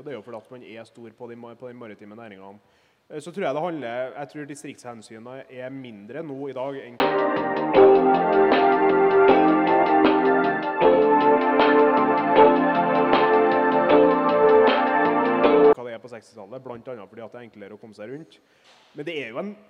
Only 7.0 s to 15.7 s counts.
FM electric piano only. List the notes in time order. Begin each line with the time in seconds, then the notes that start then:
Already playing: D#3 A#3 C4 D4 G4
7.73 F3 A3 C4 D#4 G4
9.28 F3 A3 C4 D#4 G4
10.81 F3 A3 C4 D4 A4
12.36 F3 A3 C4 D4 A4
13.89 F3 A#3 C4 D4 A4
15.44 F3 A#3 C4 D4 A4